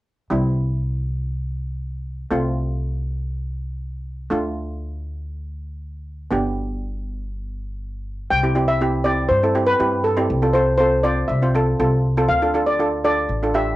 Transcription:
0.30 2.27 C2 medium
0.30 2.27 G3 medium
0.30 2.27 C4 soft
0.30 2.28 E4 medium
2.31 4.27 C2 medium
2.31 4.27 A3 medium
2.31 4.27 C4 medium
2.31 4.28 F4 medium
4.30 6.27 D2 medium
4.30 6.27 A3 medium
4.30 6.27 D4 medium
4.30 6.27 F4 medium
6.31 8.27 G1 medium
6.31 8.26 B3 medium
6.31 8.27 D4 medium
6.31 8.27 G4 medium
8.30 9.27 C2 medium
8.30 8.66 G5 medium
8.43 8.51 C4 medium
8.43 8.51 E4 soft
8.43 8.51 G4 medium
8.55 8.71 C4 medium
8.55 8.71 E4 medium
8.55 8.71 G4 medium
8.68 9.06 E5 medium
8.81 8.96 C4 medium
8.81 8.96 E4 medium
8.81 8.96 G4 medium
9.04 9.28 C4 medium
9.04 9.28 E4 medium
9.04 9.28 G4 medium
9.04 9.31 D5 medium
9.29 9.77 G2 medium
9.29 9.68 C5 medium
9.43 9.50 C4 medium
9.43 9.51 E4 medium
9.43 9.51 A4 medium
9.55 9.70 C4 medium
9.55 9.71 E4 medium
9.55 9.71 G4 medium
9.67 10.06 B4 medium
9.80 10.27 G2 medium
9.80 10.02 C4 medium
9.80 10.03 E4 medium
9.80 10.03 G4 medium
10.04 10.56 A4 medium
10.17 10.30 C4 medium
10.17 10.30 E4 medium
10.17 10.30 G4 medium
10.30 11.26 C2 medium
10.42 10.50 C4 medium
10.42 10.50 F4 medium
10.42 10.50 A4 medium
10.53 10.70 C4 medium
10.53 10.70 F4 medium
10.53 10.70 A4 medium
10.53 10.76 C5 medium
10.78 10.95 C4 medium
10.78 10.95 F4 medium
10.78 10.95 A4 medium
10.78 11.02 C5 medium
11.03 11.27 C4 medium
11.03 11.27 F4 medium
11.03 11.27 C5 medium
11.03 11.27 D5 medium
11.28 11.76 C2 medium
11.28 12.00 E5 medium
11.42 11.50 C4 medium
11.42 11.50 F4 medium
11.42 11.50 C5 medium
11.55 11.70 C4 medium
11.55 11.70 F4 medium
11.55 11.70 A4 medium
11.80 12.26 C2 medium
11.80 12.02 C4 medium
11.80 12.02 F4 medium
11.80 12.02 A4 medium
12.17 12.29 C4 medium
12.17 12.30 F4 medium
12.17 12.30 A4 medium
12.29 13.25 D2 medium
12.29 12.68 F5 medium
12.42 12.49 D4 medium
12.42 12.50 F4 medium
12.42 12.50 A4 medium
12.54 12.69 D4 medium
12.54 12.70 F4 medium
12.54 12.70 A4 medium
12.67 13.03 D5 medium
12.79 12.95 D4 medium
12.79 12.95 F4 medium
12.79 12.95 A4 medium
13.05 13.27 D4 medium
13.05 13.27 F4 medium
13.05 13.27 A4 medium
13.05 13.56 D5 medium
13.29 13.75 A1 medium
13.43 13.50 D4 medium
13.43 13.50 F4 medium
13.43 13.50 A4 medium
13.54 13.69 D4 medium
13.54 13.69 F4 medium
13.54 13.69 G4 medium
13.54 13.76 E5 medium

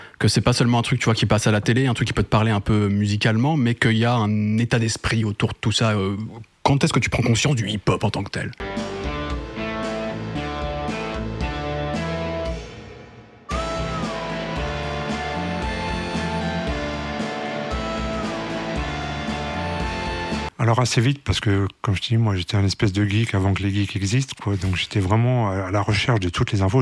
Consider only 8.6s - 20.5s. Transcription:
8.60 9.00 G1 loud
8.60 9.03 G2 loud
8.60 9.04 G3 loud
8.77 snare loud
8.77 crash medium
9.04 9.28 D2 loud
9.04 9.30 D3 loud
9.04 9.30 D4 loud
9.04 kick medium
9.29 12.42 E4 medium
9.29 12.43 A4 medium
9.29 12.44 C5 medium
9.29 kick loud
9.29 crash medium
9.57 10.06 A1 loud
9.57 10.09 A2 medium
9.57 10.10 A3 loud
9.83 snare loud
9.83 crash medium
10.10 10.34 A1 medium
10.10 10.31 A2 medium
10.34 10.84 D2 medium
10.34 10.88 D3 loud
10.34 10.89 D4 loud
10.34 crash medium
10.62 kick medium
10.88 11.13 A1 loud
10.88 11.14 A2 loud
10.88 11.15 A3 loud
10.88 snare loud
10.88 crash medium
11.14 11.39 A1 medium
11.14 11.37 A2 medium
11.14 kick medium
11.40 11.90 D2 loud
11.40 11.93 D3 loud
11.40 11.94 D4 loud
11.40 kick loud
11.40 crash medium
11.94 12.43 E2 loud
11.94 12.47 E3 loud
11.94 12.47 E4 loud
11.94 snare loud
11.94 crash medium
12.45 kick loud
12.45 crash loud
13.50 13.73 A1 loud
13.50 14.01 A2 loud
13.50 14.03 E3 loud
13.50 13.81 A3 loud
13.50 14.26 E5 loud
13.50 kick loud
13.50 crash loud
13.50 crash medium
13.54 13.78 C4 loud
13.54 13.75 E4 loud
13.77 13.99 C2 medium
13.77 14.05 C4 medium
13.77 14.07 E4 medium
13.77 kick medium
13.77 crash medium
13.81 14.05 A3 medium
13.90 snare soft
14.02 14.47 A1 medium
14.02 14.54 A2 loud
14.02 14.55 E3 medium
14.02 14.34 A3 loud
14.02 snare loud
14.02 crash medium
14.07 14.32 C4 loud
14.07 14.29 E4 loud
14.29 14.57 C4 medium
14.29 14.55 E4 medium
14.29 crash medium
14.35 14.57 A3 medium
14.55 14.99 D2 loud
14.55 15.08 D3 loud
14.55 15.11 A3 loud
14.55 15.12 D4 loud
14.55 15.36 F5 loud
14.55 kick loud
14.55 crash loud
14.60 15.13 F4 loud
14.83 crash medium
15.09 15.31 D2 medium
15.09 15.60 D3 medium
15.09 15.39 A3 medium
15.09 15.37 D4 medium
15.09 snare loud
15.09 crash medium
15.14 15.34 F4 medium
15.34 15.57 F2 loud
15.34 15.61 D4 medium
15.34 15.60 F4 medium
15.34 16.42 A5 loud
15.34 crash medium
15.40 15.62 A3 medium
15.61 16.04 F1 loud
15.61 16.13 F3 loud
15.61 15.92 A3 loud
15.61 15.89 C4 loud
15.61 kick loud
15.61 crash medium
15.66 15.86 F4 loud
15.88 16.16 C4 medium
15.88 16.17 F4 medium
15.88 kick medium
15.88 crash medium
15.92 16.15 A3 medium
16.01 snare soft
16.14 16.56 E2 medium
16.14 16.65 F3 loud
16.14 16.45 A3 loud
16.14 16.42 C4 loud
16.14 snare loud
16.14 crash medium
16.18 16.39 F4 loud
16.41 16.66 C4 medium
16.41 16.65 F4 medium
16.41 16.66 G5 loud
16.41 snare soft
16.41 crash medium
16.45 16.69 A3 medium
16.67 17.09 D2 loud
16.67 17.18 D3 loud
16.67 17.21 A3 loud
16.67 17.22 D4 loud
16.67 17.41 F5 medium
16.67 kick loud
16.67 crash medium
16.72 17.23 F4 loud
16.93 crash medium
17.19 17.62 A2 medium
17.19 17.70 D3 medium
17.19 17.50 A3 medium
17.19 snare loud
17.19 crash medium
17.23 17.47 D4 medium
17.23 17.44 F4 medium
17.45 17.71 D4 medium
17.45 17.70 F4 medium
17.45 crash medium
17.50 17.74 A3 medium
17.71 17.92 A1 loud
17.71 18.21 A2 loud
17.71 18.24 E3 loud
17.71 18.01 A3 loud
17.71 18.45 E5 loud
17.71 kick loud
17.71 crash medium
17.75 17.99 C4 loud
17.75 17.96 E4 loud
17.97 18.19 C2 medium
17.97 18.25 C4 medium
17.97 18.27 E4 medium
17.97 kick medium
17.97 crash medium
18.02 18.25 A3 medium
18.12 snare soft
18.23 18.66 A1 loud
18.23 18.74 A2 loud
18.23 18.75 E3 loud
18.23 18.54 A3 loud
18.23 18.51 C4 loud
18.23 snare loud
18.23 crash medium
18.28 18.49 E4 loud
18.50 18.75 C4 medium
18.50 18.74 E4 medium
18.50 snare soft
18.50 crash medium
18.54 18.77 A3 medium
18.75 19.18 D2 loud
18.75 19.27 D3 loud
18.75 19.30 A3 loud
18.75 19.57 F5 loud
18.75 kick loud
18.75 crash medium
18.79 19.31 D4 loud
18.79 19.32 F4 loud
19.02 crash medium
19.27 19.48 D2 loud
19.27 19.78 D3 medium
19.27 19.59 A3 medium
19.27 snare loud
19.27 crash medium
19.32 19.56 D4 medium
19.32 19.53 F4 medium
19.54 19.75 F2 loud
19.54 19.80 D4 medium
19.54 19.79 F4 medium
19.54 20.49 A5 loud
19.54 crash medium
19.59 19.81 A3 medium
19.80 20.22 F1 loud
19.80 20.32 F3 loud
19.80 20.11 A3 loud
19.80 kick loud
19.80 crash loud
19.84 20.08 C4 medium
19.84 20.05 F4 loud
20.05 20.36 F4 medium
20.05 kick medium
20.05 crash medium
20.10 20.35 A3 medium
20.10 20.35 C4 medium
20.31 20.49 D2 medium
20.31 20.49 F3 medium
20.31 20.49 A3 loud
20.31 snare loud
20.31 crash medium
20.36 20.49 C4 loud
20.36 20.49 F4 loud

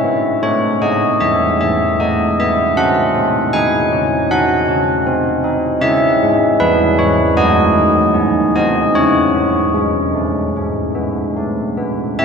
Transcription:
0.00 0.36 B3 soft
0.00 0.42 C#5 soft
0.00 0.41 E5 medium
0.43 0.75 A3 medium
0.43 0.81 C#5 medium
0.82 1.14 G#3 soft
0.82 1.20 D#5 medium
1.20 1.52 E3 medium
1.20 1.59 E5 medium
1.61 1.92 G#3 soft
1.61 1.98 E5 medium
2.00 2.31 A3 soft
2.00 2.37 D#5 medium
2.40 2.70 B3 soft
2.40 2.76 E5 medium
2.77 3.08 C#4 soft
2.77 5.79 C5 soft
2.77 3.50 F#5 medium
3.15 3.46 C4 soft
3.53 3.84 D#4 medium
3.53 4.27 G#5 medium
3.92 4.23 C#4 medium
4.31 4.61 D#4 medium
4.31 5.41 F#5 medium
4.68 4.99 C#4 medium
5.07 5.37 C4 medium
5.44 5.75 D#4 medium
5.81 6.12 C#4 medium
5.81 7.31 G#4 soft
5.81 6.55 E5 medium
6.23 6.52 G#3 medium
6.60 6.91 E3 medium
6.60 6.96 B4 medium
6.99 7.29 G#3 medium
6.99 7.35 C#5 medium
7.37 7.67 F#3 medium
7.37 8.10 A4 soft
7.37 8.51 D#5 loud
7.74 8.06 D#3 medium
8.14 8.46 G#3 medium
8.14 8.91 G#4 soft
8.56 8.88 C4 medium
8.56 8.94 D#5 medium
8.95 9.28 C#4 medium
8.95 12.15 G#4 soft
8.95 11.33 C#5 medium
9.35 9.67 B3 soft
9.74 10.07 G#3 medium
10.14 10.47 A3 soft
10.56 10.89 G#3 soft
10.95 11.28 B3 soft
11.37 11.70 A3 soft
11.77 12.10 B3 soft
12.19 12.25 C#4 medium
12.19 12.25 E5 medium

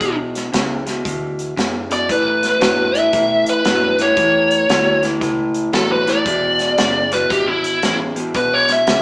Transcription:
0.00 0.52 B1 medium
0.00 0.49 E2 medium
0.00 0.49 B2 medium
0.00 0.16 G#4 loud
0.00 kick loud
0.00 closed hi-hat medium
0.35 snare soft
0.35 closed hi-hat medium
0.52 1.04 C#2 medium
0.52 0.83 E2 medium
0.52 0.83 C#3 medium
0.52 snare loud
0.52 closed hi-hat medium
0.86 1.03 E2 medium
0.86 1.03 B2 medium
0.86 snare soft
0.86 closed hi-hat medium
1.05 1.56 D2 medium
1.05 1.53 E2 medium
1.05 1.53 B2 medium
1.05 kick loud
1.05 closed hi-hat medium
1.39 closed hi-hat medium
1.57 1.87 E2 medium
1.57 2.08 F#2 medium
1.57 1.87 C#3 medium
1.57 kick medium
1.57 snare medium
1.57 closed hi-hat medium
1.90 2.07 E2 medium
1.90 2.08 B2 medium
1.90 2.11 D5 medium
1.90 closed hi-hat medium
2.09 2.57 A2 medium
2.09 2.60 A2 medium
2.09 2.58 E3 medium
2.09 2.61 B4 medium
2.09 kick loud
2.09 closed hi-hat medium
2.43 snare soft
2.43 closed hi-hat medium
2.60 3.12 G2 medium
2.60 2.91 A2 medium
2.60 2.91 F#3 medium
2.60 2.98 B4 medium
2.60 snare loud
2.60 closed hi-hat medium
2.93 3.11 A2 medium
2.93 3.12 E3 medium
2.93 closed hi-hat medium
2.98 3.47 E5 medium
3.13 3.62 A2 medium
3.13 3.44 B2 medium
3.13 3.62 E3 medium
3.13 kick loud
3.13 snare soft
3.13 closed hi-hat medium
3.46 3.99 B4 medium
3.46 muted fingered electric bass stroke soft
3.46 closed hi-hat medium
3.65 4.16 G2 medium
3.65 3.95 A2 medium
3.65 3.95 F#3 medium
3.65 snare loud
3.65 closed hi-hat medium
3.98 4.15 A2 medium
3.98 4.16 E3 medium
3.98 5.02 C#5 medium
3.98 snare soft
3.98 closed hi-hat medium
4.17 4.68 E2 medium
4.17 4.66 A2 medium
4.17 4.66 E3 loud
4.17 kick loud
4.17 closed hi-hat medium
4.51 closed hi-hat medium
4.69 5.20 D2 medium
4.69 4.99 A2 medium
4.69 5.00 F#3 medium
4.69 snare loud
4.69 closed hi-hat medium
5.02 5.20 A2 medium
5.02 5.20 E3 medium
5.02 snare soft
5.02 closed hi-hat medium
5.21 5.72 C#2 medium
5.21 5.70 A2 medium
5.21 5.70 E3 medium
5.21 kick loud
5.21 snare soft
5.21 closed hi-hat medium
5.54 closed hi-hat medium
5.73 6.24 A1 medium
5.73 6.03 A2 medium
5.73 6.03 F#3 loud
5.73 5.91 A4 loud
5.73 kick medium
5.73 snare loud
5.73 closed hi-hat medium
5.92 6.08 B4 medium
6.06 6.24 A2 medium
6.06 6.24 E3 medium
6.06 7.10 D5 medium
6.06 snare soft
6.06 closed hi-hat medium
6.26 6.77 E1 medium
6.26 6.74 E2 medium
6.26 6.75 B2 loud
6.26 kick loud
6.26 closed hi-hat medium
6.59 snare soft
6.59 closed hi-hat medium
6.78 7.29 F#1 medium
6.78 7.08 E2 medium
6.78 7.08 C#3 medium
6.78 snare loud
6.78 closed hi-hat medium
7.11 7.28 E2 medium
7.11 7.28 B2 medium
7.11 7.30 B4 medium
7.11 snare soft
7.11 closed hi-hat medium
7.30 7.81 G#1 medium
7.30 7.78 E2 medium
7.30 7.79 B2 medium
7.30 7.47 G4 medium
7.30 kick loud
7.30 snare soft
7.30 closed hi-hat medium
7.47 7.98 E4 medium
7.64 closed hi-hat medium
7.83 8.34 A1 medium
7.83 8.13 E2 medium
7.83 8.13 C#3 medium
7.83 snare medium
7.83 closed hi-hat medium
8.16 8.33 E2 medium
8.16 8.33 B2 medium
8.16 closed hi-hat medium
8.34 8.85 B1 medium
8.34 8.83 E2 medium
8.34 8.84 B2 medium
8.34 8.54 B4 medium
8.34 kick loud
8.34 closed hi-hat medium
8.54 8.70 C#5 medium
8.68 9.01 E5 medium
8.68 snare soft
8.68 closed hi-hat medium
8.87 9.01 C#2 medium
8.87 9.01 E2 medium
8.87 9.01 C#3 medium
8.87 snare loud
8.87 closed hi-hat medium

